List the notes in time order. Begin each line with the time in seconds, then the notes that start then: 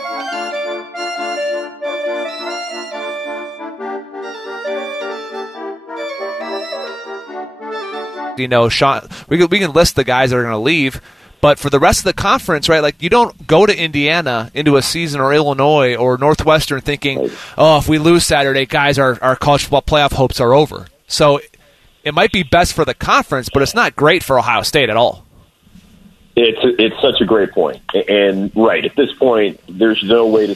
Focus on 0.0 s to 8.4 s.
Already playing: C#6
0.04 F5
0.10 A3 C#4 E4
0.17 G5 G6
0.28 A3 D4 F4 F5
0.33 F6
0.52 D5 D6
0.64 A3 D4 F4
0.94 A3 D4 F4 F5 F6
1.15 A3 D4 F4 F5 F6
1.36 D5
1.51 A3 D4 F4
1.82 A3 D4 F4 D5 D6
1.88 C#5 D5
2.03 A#3 D4 F4 D5 D6
2.25 E5 E6
2.39 A#3 D4 F4
2.47 F5 F6
2.70 A#3 D4 F4 E5
2.84 E5
2.91 A3 D4 F4 D5 D6
3.25 A3 D4 F4
3.58 A3 D4 E4
3.79 A#3 D4 G4
4.13 A#3 D4 G4
4.23 A#4 A#5
4.33 A4 A5
4.44 A#3 D4 G4 A#4 A#5
4.64 A#3 D4 G4 D5 D6
4.76 C#5 D5
4.84 C#5
4.90 D5
5.00 A#3 D4 G4 A#4 A#5
5.09 A4 A5
5.31 A#3 D4 G4 A4 A5
5.54 A#3 E4 G4
5.87 A#3 E4 A#4
5.97 D5 D6
6.09 C#5 C#6
6.19 A#3 E4 G4 D5
6.40 A#3 E4 G4 E5 E6
6.52 D5
6.62 E5
6.72 A#3 E4 G4 C#5
6.84 A#4 A#5
7.05 A#3 E4 G4 A#4
7.27 A3 D4 F#4
7.60 A3 D4 A4
7.70 A4 A5
7.81 G4 G5
7.92 A3 D4 F#4 A4 A5
8.14 A3 D4 F#4